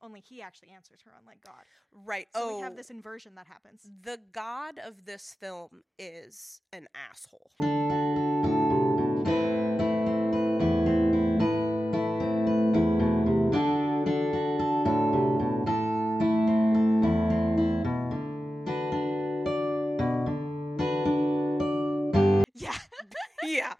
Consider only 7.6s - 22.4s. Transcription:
steel-string acoustic guitar
Already playing: D3
7.62 D4 A4
7.90 F#4
8.16 A4
8.43 A2 A4
8.70 C3
8.98 B2
9.25 A2 A3 C4 E4 B4
9.79 A3 E4
10.06 C4
10.33 B4
10.59 E2 E4
10.86 C4
11.13 E4
11.39 A2 B4
11.93 A3 E4
12.20 C4
12.47 B4
12.73 E2 E4
12.99 B2
13.26 C3
13.52 D3 D4 F#4 A4
14.06 D4 A4
14.33 F#4
14.59 A4
14.85 A2 A4
15.13 C3
15.39 B2
15.66 A2 A4
16.20 A3 E4
16.47 C4
16.75 A4
17.02 E2 E4
17.30 C4
17.57 E4
17.84 B2
18.11 D3
18.66 D4 F#4 B4
18.92 D4
19.46 D5
19.99 B2
20.26 D3
20.79 D4 F#4 B4
21.05 D4
21.60 D5
22.13 G2 D3 B3 D4 G4
22.40 D3

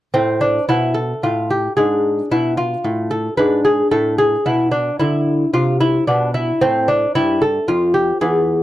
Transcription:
lute
0.14 A2 C4
0.41 D4
0.69 B2 E4
0.94 A4
1.23 A2 F4
1.50 G4
1.77 G#2 D4 G#4
2.31 B2 E4
2.57 F4
2.84 A2
3.11 A4
3.37 G#2 D4 B4
3.65 G#4
3.91 A2 A4
4.18 G#4
4.46 B2 E4
4.71 D4
5.00 D3 E4
5.54 C3 F4
5.81 E4
6.07 B2 D4
6.34 E4
6.61 A2 C4
6.88 D4
7.15 G2 E4
7.42 A4
7.68 F2 F4
7.94 G4
8.21 E2 B3 G#4

